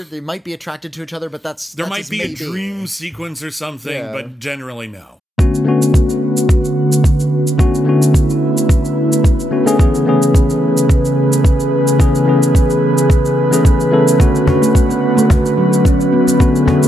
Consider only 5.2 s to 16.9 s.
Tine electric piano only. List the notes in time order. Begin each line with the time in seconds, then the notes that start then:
5.38 D3 A3 B3 C#4 F#4
5.65 D3 A3 B3 C#4
5.69 F#4
7.58 D3 A3 B3 C#4 F#4
7.85 D3 A3 B3 C#4 F#4
9.51 D3 A3 B3 C#4 F#4
9.65 D3 A3 B3 C#4 G#4
9.79 E3 A3 B3 C#4 G#4
10.05 E3 A3 B3 C#4 G#4
11.99 E3 A3 B3 C#4 G#4
12.25 E3 A3 B3 C#4 G#4
13.51 E3 A3 B3 C#4 G#4
13.91 E3 A3 B3 C#4 A4
14.19 D3 A3 B3 C#4 F#4
14.45 D3 A3 B3 C#4
14.49 F#4
16.39 D3 A3 B3 C#4 F#4
16.65 D3 A3 B3 C#4
16.69 F#4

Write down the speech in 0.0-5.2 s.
They might be attracted to each other, but that's there that's might be maybe. a dream sequence or something, Yeah. but generally no.